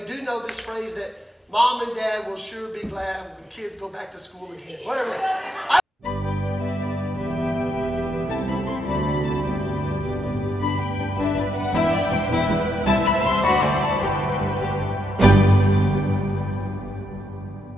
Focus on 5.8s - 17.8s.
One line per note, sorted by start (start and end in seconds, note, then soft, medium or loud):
6.03 6.53 G1 soft
6.03 6.54 G2 soft
6.03 6.22 B3 soft
6.03 6.21 G4 soft
6.03 6.21 B4 soft
6.03 6.22 D5 soft
6.03 6.11 B5 medium
6.22 6.40 B3 soft
6.22 6.40 G4 soft
6.22 6.41 B4 soft
6.22 6.41 D5 soft
6.22 6.59 G5 medium
6.41 6.59 B3 soft
6.41 6.59 G4 soft
6.41 6.60 B4 soft
6.41 6.60 D5 soft
6.60 7.11 G1 soft
6.60 7.11 G2 soft
6.60 6.78 B3 soft
6.60 6.78 G4 soft
6.60 6.80 B4 soft
6.60 6.80 D5 soft
6.60 6.79 E5 medium
6.79 6.97 B3 soft
6.79 6.97 G4 soft
6.79 6.98 B4 soft
6.79 7.18 D5 soft
6.79 6.98 D5 soft
6.98 7.17 B3 soft
6.98 7.16 G4 soft
6.98 7.16 B4 soft
6.98 7.18 D5 soft
7.17 7.67 E1 soft
7.17 7.67 E2 soft
7.17 7.35 B3 soft
7.17 7.35 G4 soft
7.17 7.35 B4 soft
7.17 7.35 E5 soft
7.17 8.09 G5 medium
7.36 7.53 B3 soft
7.36 7.53 G4 soft
7.36 7.54 B4 soft
7.36 7.54 E5 soft
7.54 7.72 B3 soft
7.54 7.73 G4 soft
7.54 7.72 B4 soft
7.54 7.72 E5 soft
7.73 8.22 E1 soft
7.73 8.23 E2 medium
7.73 7.92 B3 soft
7.73 7.91 G4 soft
7.73 7.90 B4 soft
7.73 7.91 E5 soft
7.92 8.10 B3 soft
7.92 8.10 G4 soft
7.92 8.09 B4 soft
7.92 8.09 E5 soft
8.10 8.30 B3 soft
8.10 8.29 G4 soft
8.10 8.29 B4 soft
8.10 8.27 E5 soft
8.28 8.79 C2 medium
8.28 8.47 C4 medium
8.28 8.48 E4 soft
8.28 8.47 A4 soft
8.28 8.47 E5 soft
8.28 8.37 A5 medium
8.48 8.66 C4 soft
8.48 8.66 E4 soft
8.48 8.65 A4 soft
8.48 8.65 E5 soft
8.48 8.56 B5 medium
8.66 8.85 C4 soft
8.66 8.86 E4 soft
8.66 8.85 A4 soft
8.66 8.85 E5 soft
8.66 8.74 C6 medium
8.85 9.37 D2 soft
8.85 9.37 D2 medium
8.85 9.03 C4 soft
8.85 9.03 F#4 soft
8.85 9.02 A4 medium
8.85 9.03 D5 medium
8.85 9.24 B5 medium
9.04 9.23 C4 soft
9.04 9.23 F#4 soft
9.04 9.22 A4 soft
9.04 9.22 D5 soft
9.23 9.44 C4 soft
9.23 9.44 F#4 soft
9.23 9.43 A4 soft
9.23 9.42 D5 soft
9.23 9.45 A5 medium
9.43 9.96 G1 soft
9.43 9.95 G2 soft
9.43 9.62 B3 soft
9.43 9.62 G4 soft
9.43 9.60 B4 soft
9.43 9.61 D5 soft
9.43 10.40 G5 medium
9.62 9.81 B3 soft
9.62 9.82 G4 soft
9.62 9.80 B4 soft
9.62 9.80 D5 soft
9.81 10.01 B3 soft
9.81 10.01 G4 soft
9.81 10.00 B4 soft
9.81 10.00 D5 soft
10.01 10.54 G1 soft
10.01 10.20 B2 soft
10.01 10.21 B3 soft
10.01 10.21 G4 soft
10.01 10.21 B4 soft
10.01 10.21 D5 soft
10.21 10.41 A2 soft
10.21 10.41 B3 soft
10.21 10.41 G4 soft
10.21 10.40 B4 soft
10.21 10.40 D5 soft
10.40 10.58 G2 soft
10.40 10.61 B3 soft
10.40 10.61 G4 soft
10.40 10.59 B4 soft
10.40 10.61 D5 soft
10.59 10.68 G1 medium
10.59 10.67 G2 medium
10.59 10.78 D4 medium
10.59 12.82 B4 medium
10.59 10.79 B5 medium
10.81 11.18 G5 medium
10.98 11.07 G1 soft
10.98 11.06 G2 soft
10.98 11.06 D4 soft
11.17 11.25 G1 medium
11.17 11.25 G2 medium
11.17 11.35 D4 medium
11.17 11.71 B4 medium
11.17 11.37 E5 medium
11.36 11.44 G1 medium
11.36 11.43 G2 medium
11.36 11.44 D4 medium
11.36 11.56 D5 medium
11.55 11.74 F#5 medium
11.73 11.82 E1 medium
11.73 11.81 E2 medium
11.73 11.92 E4 medium
11.73 11.93 E5 medium
11.73 12.67 G5 loud
11.92 12.11 D5 medium
12.11 12.19 E1 medium
12.11 12.19 E2 medium
12.11 12.19 E4 medium
12.11 12.30 C5 medium
12.29 12.38 E1 medium
12.29 12.38 E2 loud
12.29 12.48 E4 loud
12.29 12.86 B4 medium
12.49 12.56 E1 medium
12.49 12.56 E2 medium
12.49 12.57 E4 medium
12.86 12.94 C2 medium
12.86 13.04 E4 medium
12.86 14.00 C5 medium
12.86 13.42 E5 loud
12.86 12.94 A5 loud
13.05 13.13 B5 loud
13.24 13.32 C2 medium
13.24 13.32 E4 medium
13.24 13.44 C6 loud
13.42 13.51 D2 medium
13.42 13.52 D2 medium
13.42 13.61 F#4 loud
13.42 14.02 D5 medium
13.42 13.63 B5 loud
13.62 13.70 D2 medium
13.62 13.71 D2 medium
13.62 13.71 F#4 medium
13.62 13.83 G5 medium
13.83 14.02 A5 medium
14.01 14.10 G1 medium
14.01 14.09 G2 medium
14.01 14.20 G4 medium
14.01 15.01 B4 medium
14.01 14.90 B4 medium
14.01 15.01 G5 medium
14.41 14.49 G1 soft
14.41 14.49 G2 soft
14.41 14.49 G4 soft
14.61 14.69 G1 medium
14.61 14.69 G2 medium
14.61 14.79 G4 medium
14.80 14.89 G1 soft
14.80 14.88 G2 medium
14.80 14.88 G4 medium
15.20 15.43 G1 loud
15.20 15.43 G2 loud
15.20 15.43 B3 medium
15.20 15.43 G4 medium
15.20 15.43 B4 medium
15.20 15.43 D5 medium
15.20 15.44 G5 loud